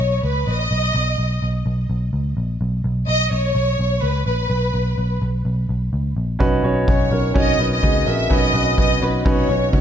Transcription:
Already playing: violin section C#5
0.00 picked electric bass B1
0.23 picked electric bass C#2, violin section B4
0.47 picked electric bass A#1, violin section D#5
0.71 picked electric bass B1
0.95 picked electric bass B1
1.18 picked electric bass B1
1.42 picked electric bass B1
1.66 picked electric bass B1
1.90 picked electric bass B1
2.13 picked electric bass C#2
2.37 picked electric bass A#1
2.61 picked electric bass B1
2.84 picked electric bass B1
3.08 picked electric bass B1, violin section D#5
3.31 picked electric bass B1, violin section C#5
3.55 picked electric bass B1
3.79 picked electric bass B1
4.02 picked electric bass C#2, violin section B4
4.26 picked electric bass A#1, violin section B4
4.50 picked electric bass B1
4.74 picked electric bass B1
4.98 picked electric bass B1
5.22 picked electric bass B1
5.45 picked electric bass B1
5.69 picked electric bass B1
5.93 picked electric bass C#2
6.16 picked electric bass A#1
6.39 picked electric bass B1, grand piano C#4 D#4 F#4 B4, kick
6.63 picked electric bass B1, grand piano C#4 D#4 F#4 C#5
6.87 picked electric bass B1, grand piano C#4 D#4 F#4 B4, violin section C#5, kick
7.11 picked electric bass B1, grand piano C#4 D#4 F#4 A#4
7.34 picked electric bass B1, grand piano C#4 D#4 F#4 C#5, violin section D#5, kick
7.58 picked electric bass B1, grand piano C#4 D#4 F#4 B4
7.72 violin section D#5
7.82 picked electric bass C#2, grand piano C#4 D#4 F#4 G#4, kick
8.06 picked electric bass A#1, grand piano C#4 D#4 F#4 A#4, violin section E5
8.30 picked electric bass B1, grand piano C#4 D#4 F#4 B4, violin section D#5, kick
8.53 picked electric bass B1, grand piano C#4 D#4 F#4 B4
8.77 picked electric bass B1, grand piano C#4 D#4 F#4 B4, violin section D#5, kick
9.01 picked electric bass B1, grand piano C#4 D#4 F#4 B4, violin section B4
9.25 picked electric bass B1, grand piano C#4 D#4 F#4 B4, violin section C#5, kick
9.48 picked electric bass B1, grand piano C#4 D#4 F#4
9.72 picked electric bass C#2, grand piano C#4 D#4 F#4 C#5, kick

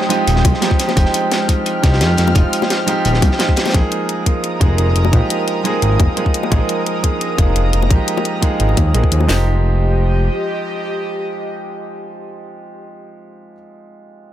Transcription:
Already playing: grand piano F3 G#3 C4 D#4 F4 G4, analog synth pad G#3 G5 D#6, downlifter
0.01 snare
0.09 grand piano F3 G#3 C4 D#4 G4, closed hi-hat
0.27 analog synth bass D#1, closed hi-hat
0.36 snare
0.45 analog synth bass C2, kick, closed hi-hat, high bongo
0.54 snare
0.61 grand piano F3 G#3 C4 D#4 G4, snare, closed hi-hat
0.71 kick
0.79 snare, closed hi-hat
0.88 snare, high bongo
0.95 analog synth bass F1, grand piano F3 G#3 C4 D#4 G4, analog synth pad F6, kick, closed hi-hat
1.05 snare
1.14 closed hi-hat
1.32 snare, closed hi-hat
1.48 grand piano F3 G#3 C4 D#4 G4, kick, closed hi-hat
1.66 closed hi-hat
1.82 analog synth bass C2, grand piano F3 G#3 C4 D#4 G4, kick, snare, closed hi-hat
1.93 snare
2.01 analog synth bass F2, snare, closed hi-hat
2.17 analog synth bass F2, snare, closed hi-hat
2.27 high bongo
2.34 analog synth bass F1, grand piano F3 G#3 C4 D#4 F4, kick, closed hi-hat
2.53 closed hi-hat
2.62 snare, high bongo
2.70 snare, closed hi-hat
2.86 grand piano F3 G#3 C4 D#4 G4, closed hi-hat
3.05 analog synth bass D#1, closed hi-hat
3.14 snare
3.22 analog synth bass C2, kick, closed hi-hat, high bongo
3.31 snare
3.39 grand piano F3 G#3 C4 D#4 G4, snare, closed hi-hat
3.49 kick
3.56 snare, closed hi-hat
3.66 snare, closed hi-hat, high bongo
3.70 grand piano F3 G#3, analog synth pad A#4, snare, closed hi-hat
3.74 analog synth bass A#1, grand piano A#3 D#4 G#4, analog synth pad A#5 D#6, kick, closed hi-hat
3.92 closed hi-hat
4.09 closed hi-hat
4.26 grand piano F3 G#3 A#3 D#4 G#4, kick, closed hi-hat
4.44 closed hi-hat
4.59 analog synth bass F1, grand piano F3 G#3 A#3 D#4 G#4, kick, closed hi-hat
4.78 analog synth bass F1, closed hi-hat
4.96 analog synth bass F1, closed hi-hat
5.05 high bongo
5.12 analog synth bass A#1, grand piano F3 G#3 A#3 D#4 G4, kick, closed hi-hat
5.30 closed hi-hat
5.48 closed hi-hat
5.64 grand piano F3 G#3 A#3 D#4 G#4, closed hi-hat
5.82 analog synth bass G#1, closed hi-hat
6.00 analog synth bass F1, kick, closed hi-hat, high bongo
6.16 grand piano F3 G#3 A#3 D#4 G#4, closed hi-hat
6.26 kick
6.34 closed hi-hat
6.43 high bongo
6.50 analog synth bass A#1, grand piano F3 G#3 A#3 D#4 G#4, analog synth pad A#5, kick, closed hi-hat
6.69 closed hi-hat
6.86 closed hi-hat
7.03 grand piano F3 G#3 A#3 D#4 G#4, kick, closed hi-hat
7.21 closed hi-hat
7.37 analog synth bass F1, grand piano F3 G#3 A#3 D#4 G#4, kick, closed hi-hat
7.56 analog synth bass F1, closed hi-hat
7.73 analog synth bass F1, closed hi-hat
7.82 high bongo
7.89 analog synth bass A#1, grand piano F3 G#3 A#3 D#4 G4, kick, closed hi-hat
8.08 closed hi-hat
8.17 high bongo
8.25 closed hi-hat
8.41 grand piano F3 G#3 A#3 D#4 G#4, kick, closed hi-hat
8.60 analog synth bass G#1, closed hi-hat
8.69 high bongo
8.77 analog synth bass D#2, kick, closed hi-hat, high bongo
8.94 analog synth bass A#1, grand piano F3 G#3 A#3 D#4 G#4, closed hi-hat
9.04 kick
9.12 analog synth bass D#2, closed hi-hat
9.20 high bongo
9.27 analog synth bass F1, grand piano F3 G#3 C4 D#4, analog synth pad G4 D#5, snare, open hi-hat
9.31 grand piano G4

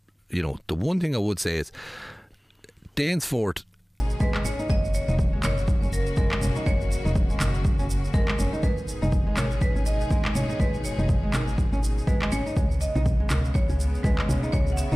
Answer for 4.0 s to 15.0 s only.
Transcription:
Already playing: fm bass G#1, string section B2 D#3 G#3 D#4 G#4
4.10 shaker
4.20 fm bass G#1, nylon-string guitar G#3, marimba B4, kick, shaker
4.35 nylon-string guitar G#3, clap
4.45 fm bass G#1, nylon-string guitar C#4, marimba C#5, shaker
4.59 nylon-string guitar D#4, shaker
4.69 fm bass F#1, string section C#3 F#3 A#3 F#4, nylon-string guitar G#3, marimba D#5, kick, shaker
4.85 shaker
4.94 marimba C#5, shaker
5.08 fm bass E1, nylon-string guitar D#4, mid tom, shaker
5.19 kick, shaker
5.33 nylon-string guitar G#3
5.43 fm bass F#1, nylon-string guitar D#3, marimba C#5, clap, mid tom, shaker
5.58 shaker
5.68 kick, shaker
5.82 fm bass F#1, nylon-string guitar C#4, shaker
5.93 marimba A#4, shaker
6.06 shaker
6.17 fm bass F#1, nylon-string guitar G#3, marimba A#4, kick, shaker
6.31 nylon-string guitar G#3, clap
6.42 fm bass F#1, nylon-string guitar C#4, mid tom, shaker
6.56 nylon-string guitar D#4, shaker
6.66 fm bass F#1, nylon-string guitar G#3, marimba C#5, kick, shaker
6.81 shaker
6.92 shaker
7.05 fm bass E1, nylon-string guitar D#4, mid tom, shaker
7.15 kick, shaker
7.30 nylon-string guitar G#3, shaker
7.40 fm bass F#1, nylon-string guitar D#3, clap, mid tom, shaker
7.54 shaker
7.65 kick, shaker
7.79 fm bass F#1, nylon-string guitar C#4, shaker
7.90 shaker
8.04 shaker
8.14 fm bass F#1, nylon-string guitar G#3, marimba A#4, kick, shaker
8.28 nylon-string guitar G#3, clap
8.39 fm bass F#1, nylon-string guitar C#4, shaker
8.53 nylon-string guitar D#4, shaker
8.63 fm bass G#1, string section B2 D#3 G#3 D#4 G#4, nylon-string guitar G#3, marimba B4, kick, shaker
8.77 shaker
8.88 shaker
9.02 fm bass F#1, nylon-string guitar D#4, mid tom, shaker
9.12 kick, shaker
9.27 nylon-string guitar G#3
9.37 fm bass G#1, nylon-string guitar D#3, marimba C#5, clap, mid tom, shaker
9.51 shaker
9.61 marimba B4, kick, shaker
9.76 fm bass G#1, nylon-string guitar C#4, shaker
9.86 marimba D#5, shaker
10.01 shaker
10.11 fm bass G#1, nylon-string guitar G#3, kick, shaker
10.25 nylon-string guitar G#3, clap
10.35 fm bass G#1, nylon-string guitar C#4, marimba C#5, mid tom, shaker
10.50 nylon-string guitar D#4, shaker
10.60 fm bass G#1, nylon-string guitar G#3, marimba B4, kick, shaker
10.74 shaker
10.85 marimba C#5, shaker
10.98 fm bass F#1, nylon-string guitar D#4, mid tom, shaker
11.09 kick, shaker
11.23 nylon-string guitar G#3
11.33 fm bass G#1, nylon-string guitar D#3, clap, mid tom, shaker
11.48 shaker
11.58 kick, shaker
11.72 fm bass G#1, nylon-string guitar C#4, shaker
11.84 shaker
11.98 shaker
12.07 fm bass G#1, nylon-string guitar G#3, marimba B4, kick, shaker
12.22 nylon-string guitar G#3, clap
12.32 fm bass G#1, nylon-string guitar C#4, marimba C#5, shaker
12.46 nylon-string guitar D#4, shaker
12.56 fm bass C#2, string section C#3 G#3 B3, nylon-string guitar G#3, kick, shaker
12.71 shaker
12.81 marimba D#5, shaker
12.95 fm bass B1, nylon-string guitar D#4, mid tom, shaker
13.06 kick, shaker
13.20 nylon-string guitar G#3
13.30 fm bass C#2, nylon-string guitar D#3, clap, mid tom, shaker
13.45 shaker
13.54 marimba C#5, kick, shaker
13.69 fm bass C#2, nylon-string guitar C#4, shaker
13.80 shaker
13.95 shaker
14.03 fm bass C#2, nylon-string guitar G#3, marimba B4, kick, shaker
14.18 nylon-string guitar G#3, clap
14.29 fm bass C#2, nylon-string guitar C#4, mid tom, shaker
14.43 nylon-string guitar D#4, shaker
14.52 fm bass C#2, nylon-string guitar G#3, string section F#4, marimba C#5, kick, shaker
14.67 shaker
14.72 marimba F#5
14.77 marimba E5, shaker
14.92 fm bass B1, shaker

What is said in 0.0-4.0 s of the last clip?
You know, the one thing I would say is Danesfort.